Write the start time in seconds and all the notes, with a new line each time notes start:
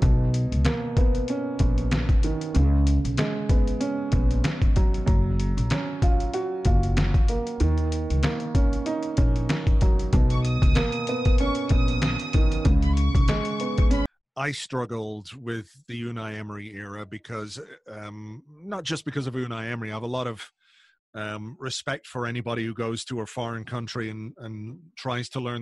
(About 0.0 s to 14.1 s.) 0.02 B1 B2, kick, closed hi-hat
0.34 closed hi-hat
0.52 C#2, closed hi-hat
0.64 A#3, snare, closed hi-hat
0.97 B3, kick, closed hi-hat
1.15 closed hi-hat
1.28 C#4, closed hi-hat
1.59 A#1 B3, kick, closed hi-hat
1.78 closed hi-hat
1.91 snare, closed hi-hat
2.09 kick, closed hi-hat
2.23 D#3, closed hi-hat
2.41 closed hi-hat
2.54 C#2 C#3, closed hi-hat
2.87 closed hi-hat
3.05 B1, closed hi-hat
3.17 G#3, snare, closed hi-hat
3.49 B3, kick, closed hi-hat
3.67 closed hi-hat
3.80 C#4, closed hi-hat
4.12 A#1 B3, kick, closed hi-hat
4.31 closed hi-hat
4.44 snare, closed hi-hat
4.62 kick, closed hi-hat
4.76 F#3, kick, closed hi-hat
4.94 closed hi-hat
5.06 F#1 F#3, kick, closed hi-hat
5.40 closed hi-hat
5.57 A#1, closed hi-hat
5.70 C#4, snare, closed hi-hat
6.02 F4, kick, closed hi-hat
6.20 closed hi-hat
6.34 F#4, closed hi-hat
6.65 F#1 F4, kick, closed hi-hat
6.83 closed hi-hat
6.97 snare, closed hi-hat
7.14 kick, closed hi-hat
7.28 A#3, closed hi-hat
7.47 closed hi-hat
7.60 D#2 D#3, closed hi-hat
7.78 closed hi-hat
7.92 closed hi-hat
8.10 C#2, closed hi-hat
8.23 A#3, snare, closed hi-hat
8.40 closed hi-hat
8.55 C#4, kick, closed hi-hat
8.73 closed hi-hat
8.86 D#4, closed hi-hat
9.03 closed hi-hat
9.17 A#1 C#4, kick, closed hi-hat
9.36 closed hi-hat
9.49 snare, closed hi-hat
9.67 kick, closed hi-hat
9.81 F#3, kick, closed hi-hat
9.99 closed hi-hat
10.13 B1 B2, kick, closed hi-hat
10.30 C#6, closed hi-hat
10.45 D#6, closed hi-hat
10.62 C#2, kick, closed hi-hat
10.75 A#3, snare, closed hi-hat
10.92 closed hi-hat
11.07 B3, closed hi-hat
11.25 kick, closed hi-hat
11.38 C#4 C#6, closed hi-hat
11.55 closed hi-hat
11.69 A#1 B3 D#6, kick, closed hi-hat
11.88 closed hi-hat
12.02 snare, closed hi-hat
12.19 closed hi-hat
12.33 D#3, kick, closed hi-hat
12.52 closed hi-hat
12.65 C#2 C#3, kick, closed hi-hat
12.82 B5, closed hi-hat
12.96 C#6, closed hi-hat
13.15 B1, kick, closed hi-hat
13.28 G#3, snare, closed hi-hat
13.45 closed hi-hat
13.60 B3, closed hi-hat
13.78 kick, closed hi-hat
13.91 C#4 B5, closed hi-hat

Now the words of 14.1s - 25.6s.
I struggled with the Unai Emery era because, um, not just because of Unai Emery, I have a lot of um, respect for anybody who goes to a foreign country and, and tries to learn